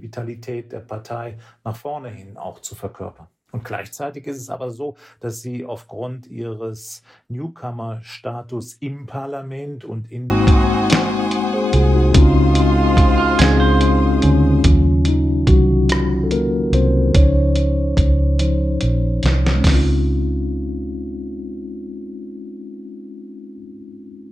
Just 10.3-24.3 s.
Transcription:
10.30 11.32 G#1 loud
10.30 10.54 G#3 medium
10.30 10.54 A#3 medium
10.30 10.55 C4 medium
10.30 11.69 C4 medium
10.30 10.56 D#4 medium
10.30 11.69 D#4 medium
10.30 10.56 F#4 loud
10.30 11.69 F#4 medium
10.30 12.12 C5 medium
10.30 12.12 F#5 medium
10.30 12.12 G#5 medium
10.30 14.61 D#6 medium
10.47 kick medium
10.47 closed hi-hat soft
10.90 snare loud
10.90 closed hi-hat medium
11.31 11.69 F#1 medium
11.31 closed hi-hat medium
11.54 11.73 G#4 medium
11.54 11.73 C5 medium
11.73 12.11 C2 loud
11.73 11.94 F4 medium
11.73 11.93 G#4 medium
11.73 closed hi-hat soft
11.95 12.16 D#4 medium
11.95 12.34 F#4 medium
12.14 13.36 C#2 loud
12.14 13.04 G#3 loud
12.14 14.19 G#3 medium
12.14 14.19 C4 medium
12.14 13.05 C4 medium
12.14 13.05 C#4 medium
12.14 13.06 D#4 medium
12.14 14.19 F4 medium
12.14 14.63 C5 medium
12.14 14.63 F5 medium
12.14 14.63 C6 medium
12.14 kick loud
12.14 closed hi-hat medium
12.18 13.06 F4 loud
12.55 closed hi-hat medium
12.97 kick medium
12.97 closed hi-hat soft
13.18 13.38 F4 medium
13.39 14.19 C#2 loud
13.39 14.29 G#3 medium
13.39 14.30 C4 medium
13.39 14.22 C#4 medium
13.39 14.31 D#4 medium
13.39 13.59 G#4 medium
13.39 snare loud
13.39 closed hi-hat medium
13.43 14.32 G#4 loud
13.60 14.60 C5 medium
13.81 closed hi-hat medium
14.22 14.61 D2 medium
14.22 15.03 C#3 medium
14.22 14.64 C#4 medium
14.22 closed hi-hat soft
14.64 15.44 D#2 medium
14.64 15.49 F#3 soft
14.64 15.89 C#4 soft
14.64 15.90 F4 medium
14.64 kick loud
14.64 closed hi-hat medium
15.05 15.46 D#3 medium
15.05 15.50 D#4 medium
15.05 closed hi-hat soft
15.47 16.69 C2 medium
15.47 15.89 F#3 medium
15.47 16.27 F#4 medium
15.47 kick medium
15.47 closed hi-hat soft
15.89 16.27 F#3 soft
15.89 16.27 C#4 soft
15.89 16.28 F4 soft
15.89 cross-stick loud
15.89 closed hi-hat medium
16.24 16.31 A4 medium
16.31 16.71 A#3 medium
16.31 16.74 A#4 medium
16.31 closed hi-hat soft
16.72 17.10 C2 medium
16.72 17.12 C4 medium
16.72 17.12 C5 medium
16.72 closed hi-hat soft
17.15 17.94 C#2 medium
17.15 17.71 F3 soft
17.15 19.20 C#4 medium
17.15 17.71 D#4 soft
17.15 17.71 C5 soft
17.15 19.20 C#5 medium
17.15 kick loud
17.15 closed hi-hat medium
17.56 closed hi-hat soft
17.97 18.77 C#2 medium
17.97 kick medium
17.97 closed hi-hat soft
18.39 18.78 F3 soft
18.39 18.78 D#4 soft
18.39 18.78 C5 soft
18.39 closed hi-hat medium
18.81 19.19 A#1 medium
18.81 closed hi-hat soft
19.23 19.61 C2 medium
19.23 snare medium
19.23 closed hi-hat soft
19.47 snare medium
19.55 23.56 G#3 medium
19.60 23.58 C4 medium
19.64 23.61 C#2 medium
19.64 23.61 C#4 medium
19.64 kick medium
19.64 snare medium
19.64 open hi-hat medium
19.70 23.63 D#4 medium
19.74 23.65 F4 medium

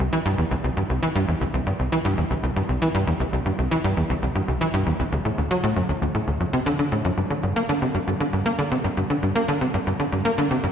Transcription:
0.13 0.19 E3 loud
0.26 0.35 G2 loud
0.38 0.45 E2 medium
0.51 0.55 C2 medium
0.64 0.71 C2 medium
0.77 0.83 G2 medium
0.90 1.00 C2 medium
1.03 1.09 E3 loud
1.15 1.25 G2 loud
1.28 1.35 E2 medium
1.41 1.45 C2 medium
1.54 1.60 C2 medium
1.67 1.73 G2 medium
1.79 1.89 C2 medium
1.92 1.99 E3 loud
2.05 2.15 G2 loud
2.18 2.24 E2 medium
2.31 2.35 C2 medium
2.43 2.50 C2 medium
2.56 2.63 G2 medium
2.69 2.79 C2 medium
2.82 2.88 E3 loud
2.95 3.04 G2 loud
3.07 3.14 E2 medium
3.20 3.24 C2 medium
3.33 3.40 C2 medium
3.46 3.52 G2 medium
3.59 3.69 C2 medium
3.71 3.78 E3 loud
3.84 3.94 G2 loud
3.97 4.04 E2 medium
4.10 4.14 C2 medium
4.23 4.29 C2 medium
4.35 4.42 G2 medium
4.48 4.58 C2 medium
4.61 4.68 E3 loud
4.74 4.84 G2 loud
4.87 4.93 E2 medium
5.00 5.04 C2 medium
5.12 5.19 D2 medium
5.25 5.32 A2 medium
5.38 5.48 D2 medium
5.51 5.58 F#3 loud
5.64 5.74 A2 loud
5.76 5.83 F#2 medium
5.89 5.93 D2 medium
6.02 6.09 D2 medium
6.15 6.21 A2 medium
6.28 6.38 D2 medium
6.40 6.45 F#2 medium
6.53 6.60 C3 loud
6.66 6.73 D3 loud
6.79 6.86 D3 medium
6.92 7.02 A2 medium
7.05 7.11 F#2 medium
7.17 7.24 G2 medium
7.30 7.37 D3 medium
7.43 7.53 G2 medium
7.56 7.63 A#3 medium
7.69 7.79 D3 loud
7.82 7.89 C3 medium
7.95 7.99 G2 medium
8.08 8.14 G2 medium
8.20 8.27 D3 medium
8.33 8.43 G2 medium
8.46 8.52 A#3 medium
8.59 8.69 D3 medium
8.72 8.78 C3 medium
8.84 8.88 G2 medium
8.97 9.04 G2 medium
9.10 9.17 D3 medium
9.23 9.33 G2 medium
9.36 9.42 A#3 medium
9.48 9.58 D3 loud
9.61 9.68 C3 medium
9.74 9.78 G2 medium
9.87 9.94 G2 medium
10.00 10.06 D3 medium
10.12 10.22 G2 medium
10.25 10.32 A#3 medium
10.38 10.48 D3 loud
10.51 10.58 C3 medium
10.64 10.68 G2 medium

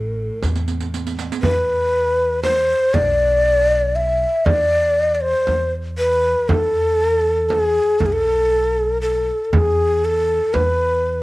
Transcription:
0.00 0.28 A1 medium
0.00 1.54 A2 medium
0.00 0.41 A4 medium
0.43 1.29 E2 medium
0.43 riq medium
0.43 frame drum medium
0.56 riq medium
0.68 riq medium
0.80 riq medium
0.94 riq medium
1.07 riq medium
1.19 riq medium
1.32 riq medium
1.42 2.72 E2 medium
1.42 2.40 B4 loud
1.42 frame drum medium
2.43 2.96 C5 medium
2.43 frame drum medium
2.94 4.24 B1 medium
2.94 3.97 D5 loud
2.94 frame drum medium
3.96 4.47 E5 medium
4.45 5.32 E2 medium
4.45 5.15 D5 loud
4.45 frame drum medium
5.15 5.23 D5 medium
5.21 5.71 C5 medium
5.47 6.33 E2 medium
5.47 frame drum medium
5.98 6.50 B4 medium
6.49 7.78 E2 loud
6.49 7.49 A4 loud
6.49 frame drum medium
7.49 7.61 A4 medium
7.49 frame drum medium
7.61 8.01 G#4 medium
8.00 9.29 B1 medium
8.00 8.07 A4 medium
8.00 frame drum medium
8.06 8.14 G#4 medium
8.13 9.01 A4 loud
9.02 9.45 A4 medium
9.45 9.55 A4 medium
9.53 10.39 E2 medium
9.53 10.06 G#4 medium
9.53 frame drum medium
10.05 10.55 A4 medium
10.54 11.22 E2 medium
10.54 11.22 B4 medium
10.54 frame drum medium

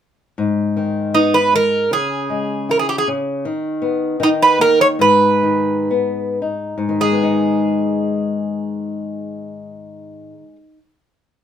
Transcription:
0.38 1.88 G#2 medium
0.77 1.14 D#3 soft
1.14 1.52 B3 soft
1.14 1.35 D#4 medium
1.34 1.54 B4 medium
1.53 1.90 G#3 soft
1.53 1.90 A#4 medium
1.91 3.06 C#3 medium
1.91 2.68 G#4 medium
2.30 2.67 G#3 soft
2.69 3.06 E4 soft
2.69 2.79 A#4 medium
2.79 2.89 G#4 medium
2.89 2.98 G4 medium
2.98 3.07 G#4 medium
3.08 3.44 C#3 medium
3.45 4.18 D#3 medium
3.82 4.19 B3 soft
4.20 4.97 D#3 medium
4.20 4.28 D#4 medium
4.42 4.59 B4 medium
4.59 4.98 A#3 soft
4.59 4.79 A#4 medium
4.81 4.86 C#5 medium
4.99 6.76 G#2 medium
4.99 6.39 B4 medium
5.43 5.89 D#3 soft
5.91 6.41 B3 soft
6.42 6.98 D#4 soft
6.78 10.32 G#2 soft
6.89 10.43 D#3 soft
7.00 10.55 G#3 soft
7.00 10.56 G#4 medium
7.12 10.66 B3 soft
7.23 10.77 D#4 medium

